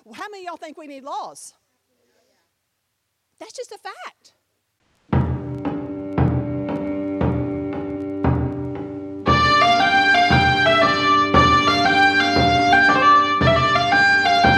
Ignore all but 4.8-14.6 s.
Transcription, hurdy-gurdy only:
9.27 D5
9.62 F5
9.80 G5
10.14 F5
10.32 G5
10.66 E5
10.82 D5
11.35 D5
11.67 F5
11.85 G5
12.20 F5
12.37 F5
12.73 G5
12.89 D5
12.95 C5
13.02 D5
13.41 D5
13.47 E5
13.56 D5
13.75 F5
13.92 G5
14.26 F5
14.44 G5

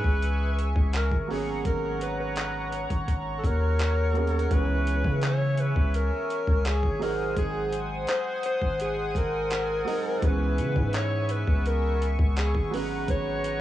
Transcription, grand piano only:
Already playing: E3 G#3 B3 C#4 G#4
1.28 F#3 A#3 B3 C#4
1.32 G#4
4.13 F#3 A#3 B3 C#4
4.17 G#4
4.49 E3 G#3 B3 C#4 G#4
6.99 F#3 G#3 C4 D#4 G#4
9.85 F#3 G#3 C4 D#4 G#4
10.20 E3 G#3 B3 C#4
10.24 G#4
12.71 F#3 G#3 B3 C#4 G#4

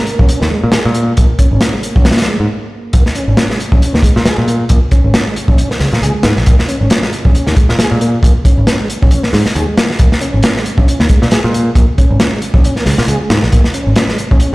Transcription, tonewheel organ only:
0.19 C#4
0.41 A#3
0.50 G#3
0.73 G#4
0.85 G#3
0.95 A#3
1.17 A#3
1.39 C#4
1.74 G#3
1.96 C#4
2.18 A#3
2.27 G#3
2.94 A#3
3.15 C#4
3.50 G#3
3.72 C#4
3.94 A#3
4.04 G#3
4.26 G#4
4.38 G#3
4.48 A#3
4.70 A#3
4.91 C#4
5.27 G#3
5.49 C#4
5.71 A#3
5.80 G#3
6.02 G#4
6.15 G#3
6.24 A#3
6.46 A#3
6.68 C#4
7.03 G#3
7.25 C#4
7.47 A#3
7.57 G#3
7.79 G#4
7.92 G#3
8.01 A#3
8.23 A#3
8.45 C#4
8.80 G#3
9.02 C#4
9.24 A#3
9.33 G#3
9.55 G#4
9.68 G#3
9.77 A#3
9.99 A#3
10.21 C#4
10.56 G#3
10.78 C#4
11.00 A#3
11.09 G#3
11.32 G#4
11.44 G#3
11.53 A#3
11.76 A#3
11.98 C#4
12.32 G#3
12.55 C#4
12.77 A#3
12.86 G#3
13.08 G#4
13.21 G#3
13.30 A#3
13.52 A#3
13.74 C#4
14.09 G#3
14.31 C#4

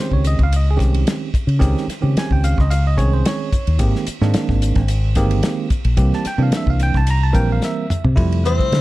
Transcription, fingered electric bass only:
0.12 C#2
0.39 C#2
0.79 C2
1.34 muted fingered electric bass stroke
1.47 C#3
1.61 C#2
1.88 muted fingered electric bass stroke
2.03 C#3
2.16 muted fingered electric bass stroke
2.31 C#2
2.58 C#2
2.98 C2
3.53 muted fingered electric bass stroke
3.67 D#2
3.80 G#1
4.07 muted fingered electric bass stroke
4.21 G#2
4.35 muted fingered electric bass stroke
4.49 G#1
4.76 G#1
5.16 G1
5.70 muted fingered electric bass stroke
5.85 A#1
5.98 C2
6.26 muted fingered electric bass stroke
6.38 C3
6.51 muted fingered electric bass stroke
6.66 C2
6.95 C2
7.35 A#1
7.90 muted fingered electric bass stroke
8.05 C3
8.17 F2
8.44 E2
8.72 D3

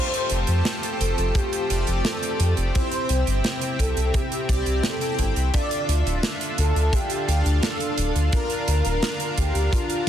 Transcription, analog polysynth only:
Already playing: A3 F4 G4 C5
1.70 A3 F4 G4 D5
2.75 C4 E4 G4 E5
4.49 C4 E4 G4 D5
5.01 C4 E4 G4 G5
5.54 D4 F4 A4 E5
7.28 D4 F4 A4 F5
8.33 D4 F4 A#4 F5

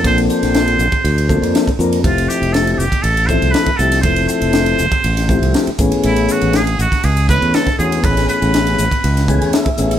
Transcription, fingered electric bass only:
0.05 A#1
0.43 A#1
0.79 A#1
0.92 muted fingered electric bass stroke
1.04 D2
1.42 F2
1.67 muted fingered electric bass stroke
1.79 F2
2.04 F1
2.42 F1
2.79 F1
2.92 muted fingered electric bass stroke
3.04 A1
3.42 C2
3.67 muted fingered electric bass stroke
3.79 C2
4.03 F1
4.42 F1
4.80 F1
4.92 muted fingered electric bass stroke
5.04 A1
5.42 C2
5.67 muted fingered electric bass stroke
5.79 A1
6.04 A1
6.42 A1
6.79 A1
7.04 C#2
7.42 E2
7.67 muted fingered electric bass stroke
7.79 E2
8.04 A1
8.42 A1
8.79 A1
9.04 C#2
9.43 E2
9.66 muted fingered electric bass stroke
9.79 A1

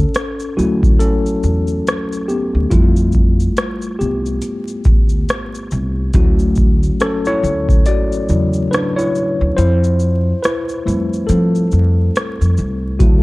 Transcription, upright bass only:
0.58 D2
1.44 E2
2.55 D2
2.72 F2
4.01 C2
4.86 D2
5.72 C2
6.15 D2
7.43 D2
8.30 E2
9.41 D2
9.58 F2
10.87 F2
11.29 F3
11.73 F2
12.41 F2
12.59 C2
13.00 D2

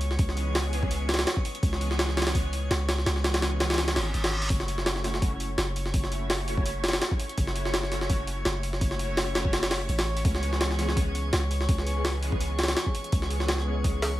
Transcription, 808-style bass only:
Already playing: C#2
0.19 C#2
1.63 C#2
2.70 C#2
3.06 C#2
3.96 G#1
4.14 G#1
4.50 F#1
5.58 F#1
5.94 F#1
7.38 F#1
8.46 F#1
8.81 F#1
9.89 A1
10.25 C#2
11.33 C#2
11.69 C#2
13.12 C#2

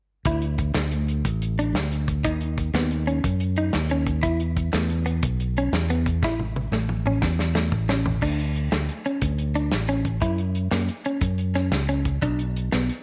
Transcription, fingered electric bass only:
0.25 D2
0.75 D2
1.25 A1
1.73 D2
2.24 D#2
2.74 D#2
3.24 F#2
3.75 D#2
4.23 E2
4.74 E2
5.23 B1
5.72 E2
6.22 A1
6.72 A1
7.22 E2
7.72 A1
8.22 D2
8.72 D2
9.22 D2
9.72 A1
10.21 F#2
10.72 F#2
11.21 F#2
11.71 C#2
12.22 B1
12.73 B1

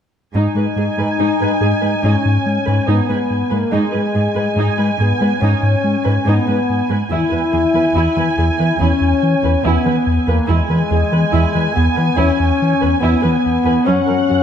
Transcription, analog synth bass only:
0.35 G#2
0.55 G#3
0.76 G#2
0.98 G#3
1.18 G#2
1.40 G#3
1.61 G#2
1.82 G#3
2.04 G#2
2.25 G#2
2.46 G#3
2.67 G#2
2.88 G#2
3.09 G#3
3.30 G#2
3.52 G#2
3.72 G#2
3.93 G#3
4.15 G#2
4.36 G#3
4.56 G#2
4.78 G#3
5.00 G#2
5.21 G#3
5.42 G#2
5.63 G#2
5.84 G#3
6.06 G#2
6.28 G#2
6.48 G#3
6.69 G#2
6.90 G#2
7.11 E2
7.32 E3
7.53 E2
7.74 E3
7.96 E2
8.17 E3
8.38 E2
8.60 E3
8.80 E2
9.01 E2
9.23 E3
9.44 E2
9.66 E2
9.86 E3
10.07 E2
10.28 E2
10.49 E2
10.70 E3
10.91 E2
11.12 E3
11.34 E2
11.55 E3
11.76 E2
11.98 E3
12.19 E2
12.40 E2
12.62 E3
12.83 E2
13.04 E2
13.25 E3
13.46 E2
13.67 E2
13.88 F#2
14.09 F#3
14.31 F#2

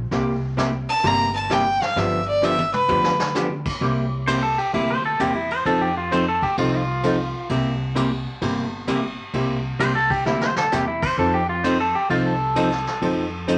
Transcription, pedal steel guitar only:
4.27 C5
4.43 A4
4.58 G4
4.74 E4
4.90 C5
5.05 A4
5.20 G4
5.35 E4
5.52 C5
5.66 A4
5.81 G4
5.97 F4
6.12 C5
6.28 A4
6.43 G4
6.59 F4
6.74 F4
9.80 C5
9.95 A4
10.11 G4
10.26 E4
10.42 C5
10.58 A4
10.73 G4
10.88 E4
11.03 C5
11.19 A4
11.34 G4
11.49 F4
11.64 C5
11.80 A4
11.95 G4
12.10 F4
12.26 A4

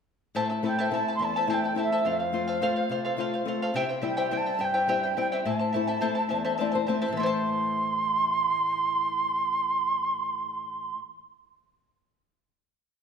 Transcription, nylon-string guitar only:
0.35 A2
0.63 A3 C4 E4
0.91 A3 C4 E4
1.19 E2
1.47 A3 C4 E4
1.75 A3 C4 E4
2.05 F2
2.32 A3 C4 F4
2.62 A3 C4 F4
2.89 C3
3.17 A3 C4 F4
3.45 A3 C4 F4
3.74 C3
4.02 G3 C4 E4
4.31 G3 C4 E4
4.59 G2
4.88 G3 C4 E4
5.17 G3 C4 E4
5.45 A2
5.75 A3 C4 E4
6.02 A3 C4 E4
6.32 E2
6.60 A3 C4 E4 D5
6.75 C5
6.88 A3 C4 E4 E5
7.08 A2
7.13 E3 A3
7.20 E4
7.24 C5 A5

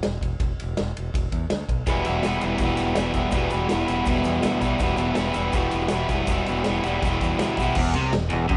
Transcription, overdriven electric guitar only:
1.87 E2 B2 E3 G3 B3 E4
2.06 E3 G3 B3 E4
2.23 E3 G3 B3
2.28 E4
2.43 E3 G3 B3 E4
2.61 E2 B2 E3 G3 B3 E4
2.96 E3 G3 B3 E4
3.14 E3 G3 B3 E4
3.32 E2 B2 E3 G3 B3
3.36 E4
3.52 E3 G3 B3 E4
3.70 E3 G3 B3 E4
3.87 E3 G3 B3 E4
4.07 E2 B2 E3 G3 B3 E4
4.43 E3 G3 B3 E4
4.61 G3 B3 E4
4.65 E3
4.81 E2 B2 E3 G3 B3
4.85 E4
4.98 E3 G3 B3 E4
5.14 E3 G3 B3 E4
5.34 E3 G3 B3 E4
5.53 E2 B2 E3 G3 B3 E4
5.91 E3 G3 B3 E4
6.10 E3 G3 B3 E4
6.28 E2 B2 E3 G3 B3 E4
6.47 E3 G3 B3 E4
6.65 E3 G3 B3
6.69 E4
6.84 E3 G3 B3 E4
7.03 E2 B2 E3 G3 B3
7.07 E4
7.39 E3 G3 B3 E4
7.58 E3 G3 B3 E4
7.76 E2
7.94 C3
8.13 E2
8.30 E2
8.48 F#2

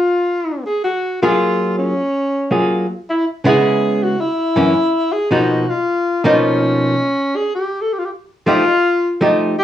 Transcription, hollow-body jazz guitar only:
1.23 F#3 A#3 F4 G#4
2.51 F#3 A#3 F4 G#4
3.44 C#3 G#3 B3 E4
4.56 F#2 E3 A#3 C#4
5.31 B2 F3 A#3 D#4
6.24 B2 F3 A#3 D#4
8.46 F3 A3 D#4 G4
9.21 F3 A3 D#4 G4

